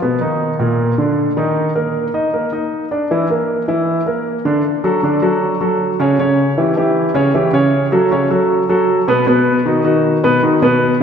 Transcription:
0.02 0.18 B2 medium
0.02 0.18 B3 medium
0.21 0.53 D#3 medium
0.21 0.53 D#4 medium
0.59 0.91 A#2 medium
0.59 0.91 A#3 medium
0.98 1.30 D3 medium
0.98 1.30 D4 medium
1.37 1.68 D#3 medium
1.37 1.69 D#4 medium
1.75 2.07 A#3 medium
1.75 2.07 A#4 medium
2.14 2.30 D#4 medium
2.14 2.30 D#5 medium
2.33 2.49 A#3 medium
2.33 2.49 A#4 medium
2.52 2.84 D#4 medium
2.52 2.84 D#5 medium
2.91 3.07 D4 medium
2.91 3.07 D5 medium
3.11 3.26 E3 medium
3.11 3.27 E4 medium
3.30 3.61 A#3 medium
3.30 3.62 A#4 medium
3.68 4.00 E3 medium
3.68 4.00 E4 medium
4.06 4.38 A#3 medium
4.06 4.38 A#4 medium
4.45 4.61 D3 medium
4.45 4.61 D4 medium
4.84 5.00 F#3 medium
4.84 5.00 F#4 medium
4.84 5.00 A4 medium
5.03 5.19 D3 medium
5.03 5.19 D4 medium
5.03 5.19 D5 medium
5.22 5.54 F#3 medium
5.22 5.54 F#4 medium
5.22 5.54 A4 medium
5.61 5.92 F#3 medium
5.61 5.92 F#4 medium
5.61 5.93 A4 medium
6.00 6.15 C#3 medium
6.00 6.15 C#4 medium
6.00 6.16 C#5 medium
6.19 6.50 C#3 medium
6.19 6.51 C#4 medium
6.19 6.51 C#5 medium
6.58 6.73 E3 medium
6.58 6.73 E4 medium
6.58 6.73 G4 medium
6.77 7.08 E3 medium
6.77 7.08 E4 medium
6.77 7.08 G4 medium
7.14 7.30 C#3 medium
7.14 7.30 C#4 medium
7.14 7.31 C#5 medium
7.34 7.50 E3 medium
7.34 7.50 E4 medium
7.34 7.50 G4 medium
7.53 7.85 C#3 medium
7.53 7.85 C#4 medium
7.53 7.85 C#5 medium
7.92 8.08 F#3 medium
7.92 8.08 F#4 medium
7.92 8.08 A4 medium
8.11 8.27 C#3 medium
8.11 8.27 C#4 medium
8.11 8.27 C#5 medium
8.30 8.62 F#3 medium
8.30 8.62 F#4 medium
8.30 8.62 A4 medium
8.69 9.01 F#3 medium
8.69 9.01 F#4 medium
8.69 9.01 A4 medium
9.08 9.23 B2 medium
9.08 9.24 B3 medium
9.08 9.24 B4 medium
9.26 9.58 B2 medium
9.26 9.58 B3 medium
9.26 9.59 B4 medium
9.65 9.81 D#3 medium
9.65 9.81 D#4 medium
9.65 9.81 F#4 medium
9.84 10.16 D#3 medium
9.84 10.16 D#4 medium
9.84 10.16 F#4 medium
10.24 10.39 B2 medium
10.24 10.39 B3 medium
10.24 10.39 B4 medium
10.43 10.58 D#3 medium
10.43 10.58 D#4 medium
10.43 10.59 F#4 medium
10.62 10.93 B2 medium
10.62 10.93 B3 medium
10.62 10.94 B4 medium

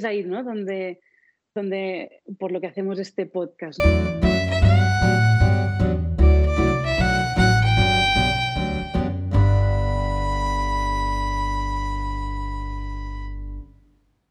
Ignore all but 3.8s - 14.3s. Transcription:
3.80 4.22 E2 medium
3.80 4.05 D3 medium
3.80 4.05 F#3 medium
3.80 4.06 E4 medium
3.80 4.06 F#4 medium
3.80 4.06 D5 loud
3.84 4.06 A3 medium
4.22 4.61 F#2 loud
4.22 4.34 D3 medium
4.22 4.34 F#3 medium
4.22 4.34 A3 medium
4.22 4.34 E4 medium
4.22 4.35 F#4 medium
4.22 4.47 E5 medium
4.49 4.62 E5 medium
4.62 5.00 G2 medium
4.62 4.84 D3 medium
4.62 4.84 F#3 medium
4.62 4.84 B3 medium
4.62 4.84 D4 medium
4.62 4.85 G4 medium
4.62 5.77 F#5 medium
5.01 5.40 A2 medium
5.01 5.13 D3 medium
5.01 5.14 F#3 medium
5.01 5.14 B3 medium
5.01 5.14 D4 medium
5.01 5.14 G4 medium
5.40 5.79 G2 medium
5.40 5.62 D3 medium
5.40 5.63 F#3 medium
5.40 5.63 B3 medium
5.40 5.63 D4 medium
5.40 5.63 G4 medium
5.79 6.18 E2 medium
5.79 5.92 D3 medium
5.79 5.92 F#3 medium
5.79 5.92 B3 medium
5.79 5.92 D4 medium
5.79 5.92 G4 medium
6.18 6.57 D2 medium
6.18 6.41 D3 soft
6.18 6.41 F#3 medium
6.18 6.41 A3 soft
6.18 6.41 E4 medium
6.18 6.41 F#4 medium
6.18 6.44 D5 medium
6.45 6.82 D5 medium
6.56 6.97 C2 medium
6.56 6.69 D3 medium
6.56 6.70 F#3 medium
6.56 6.70 A3 medium
6.56 6.70 E4 medium
6.56 6.70 F#4 medium
6.85 7.02 E5 medium
6.97 7.36 B1 loud
6.97 7.20 D3 medium
6.97 7.20 F#3 medium
6.97 7.20 A3 medium
6.97 7.20 E4 medium
6.97 7.20 F#4 medium
6.97 7.37 F#5 loud
7.36 7.76 A1 medium
7.36 7.49 D3 medium
7.36 7.49 F#3 medium
7.36 7.49 A3 medium
7.36 7.49 E4 medium
7.36 7.49 F#4 medium
7.36 7.61 F#5 medium
7.63 8.91 G5 loud
7.76 8.15 G1 medium
7.76 7.99 D3 medium
7.76 7.99 F#3 medium
7.76 7.99 B3 medium
7.76 7.99 D4 medium
7.76 7.99 G4 medium
8.15 8.54 B1 medium
8.15 8.27 D3 medium
8.15 8.28 F#3 medium
8.15 8.28 B3 medium
8.15 8.28 D4 medium
8.15 8.28 G4 medium
8.55 8.79 D2 medium
8.55 8.77 D3 medium
8.55 8.78 F#3 medium
8.55 8.78 B3 medium
8.55 8.78 D4 medium
8.55 8.78 G4 medium
8.81 muted upright bass stroke soft
8.94 9.33 F#2 medium
8.94 9.06 D3 medium
8.94 9.06 F#3 medium
8.94 9.06 B3 medium
8.94 9.06 D4 medium
8.94 9.06 G4 medium
9.31 13.57 G1 loud
9.31 13.58 G2 medium
9.31 13.60 D3 medium
9.31 13.61 B3 medium
9.31 13.61 D4 medium
9.31 13.62 G4 medium
9.31 13.24 B5 medium

